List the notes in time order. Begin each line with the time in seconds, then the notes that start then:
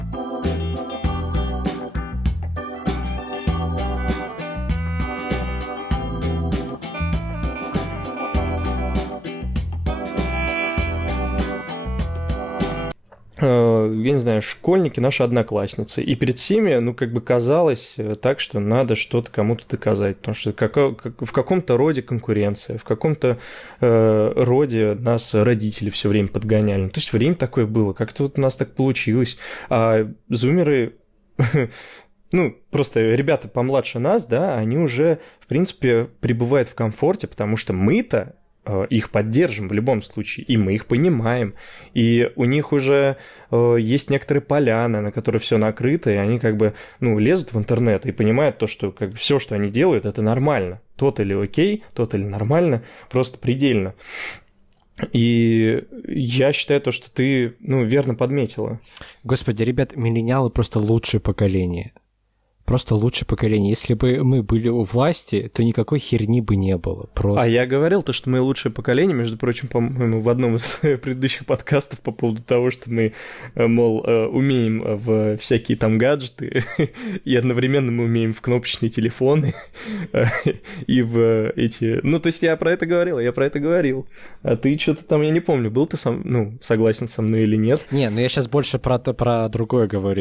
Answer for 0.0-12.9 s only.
Already playing: A1 E5
0.00 muted clean electric guitar stroke
0.12 B3 C4 E4 G4, muted clean electric guitar stroke
0.43 E2 E3 A3 C4 G4, snare, closed hi-hat
0.60 E3 A3 C4 G4
0.73 B3 C4 E4 G4, muted clean electric guitar stroke, snare
0.90 A3 C4 G4
1.04 E1 E3 B3 D4 F#4 G4, kick, closed hi-hat
1.21 muted clean electric guitar stroke
1.34 B1 E3 B3 D4 G4, kick
1.51 muted clean electric guitar stroke
1.65 snare, closed hi-hat
1.81 muted clean electric guitar stroke
1.95 E3 B3 D4 G4, kick
2.13 B1, muted clean electric guitar stroke
2.25 E1, muted clean electric guitar stroke, kick, closed hi-hat
2.43 muted clean electric guitar stroke
2.56 B3 D4 F#4 G4 D5, muted clean electric guitar stroke
2.74 E5
2.86 B1 E3 B3 D4 G4 F#5, snare, closed hi-hat
3.03 E3 B3 D4 G4 G5, snare
3.17 B3 D4 F#4 G4 A5, muted clean electric guitar stroke
3.33 B3 D4 G4
3.47 E2 E3 B3 D4 F#4 G4, kick, closed hi-hat
3.64 muted clean electric guitar stroke
3.77 B1 E3 G3 B3 D4 G4, closed hi-hat
3.94 B3, muted clean electric guitar stroke
4.08 kick, snare, closed hi-hat
4.25 A3, muted clean electric guitar stroke
4.38 E3 B3 D4 G4, closed hi-hat
4.56 B1
4.69 E2 B3, muted clean electric guitar stroke, kick, closed hi-hat
4.86 muted clean electric guitar stroke
5.00 B3 D4 F#4 G4, muted clean electric guitar stroke, kick, closed hi-hat
5.18 snare
5.30 B1 E3 B3 D4 G4, snare, closed hi-hat
5.47 E3 B3 D4 G4
5.60 B3 D4 F#4 G4, muted clean electric guitar stroke, closed hi-hat
5.77 B3 D4 G4
5.90 A1 C3 E3 A3 B3 C4 E4 G4, kick, closed hi-hat
6.09 muted clean electric guitar stroke
6.22 E2 E3 A3 C4 G4, snare, closed hi-hat
6.38 muted clean electric guitar stroke
6.52 kick, snare, closed hi-hat
6.69 muted clean electric guitar stroke
6.82 E3 A3 C4 G4, closed hi-hat
6.94 D4
6.99 E2, muted clean electric guitar stroke
7.13 A1 E4, muted clean electric guitar stroke, kick, closed hi-hat
7.29 muted clean electric guitar stroke
7.34 D4
7.43 B3 C4 E4 G4, muted clean electric guitar stroke, kick, closed hi-hat
7.55 D4
7.62 snare
7.73 F#1 E3 A3 C4 E4 G4, snare, closed hi-hat
7.90 E3 A3 C4 G4
7.96 D4
8.04 B3 C4 E4 G4, muted clean electric guitar stroke, closed hi-hat
8.16 D4 G4
8.22 A3 C4
8.34 E1 E3 G3 B3 D4 E4 F#4 G4, kick, closed hi-hat
8.51 muted clean electric guitar stroke
8.57 D4
8.64 B1 E3 B3 D4 G4, snare, closed hi-hat
8.78 E4, muted clean electric guitar stroke
8.95 kick, snare, closed hi-hat
9.12 muted clean electric guitar stroke
9.24 E3 B3 D4 G4, closed hi-hat
9.42 B1, muted clean electric guitar stroke
9.56 E1, muted clean electric guitar stroke, kick, closed hi-hat
9.73 muted clean electric guitar stroke
9.86 G3 B3 D4 E4 F#4, muted clean electric guitar stroke, kick, closed hi-hat
10.05 snare
10.16 B1 E3 B3 D4 G4, snare, closed hi-hat
10.33 E3 B3 D4 G4
10.47 G3 B3 D4 F#4, muted clean electric guitar stroke, closed hi-hat
10.63 B3 D4 G4
10.77 E1 G3 B3 D4 F#4, kick, closed hi-hat
10.95 muted clean electric guitar stroke
11.07 B1 E3 B3 D4 G4, snare, closed hi-hat
11.24 muted clean electric guitar stroke
11.38 B3, kick, snare, closed hi-hat
11.55 muted clean electric guitar stroke
11.67 E3 B3 D4 G4, closed hi-hat
11.71 A3
11.85 B1, muted clean electric guitar stroke
11.98 E1, muted clean electric guitar stroke, kick, closed hi-hat
12.02 E3
12.16 muted clean electric guitar stroke
12.29 G3 B3 D4 F#4, muted clean electric guitar stroke, kick, closed hi-hat
12.59 G1 E3 B3 D4 G4, snare, closed hi-hat
12.76 E3 B3 D4 G4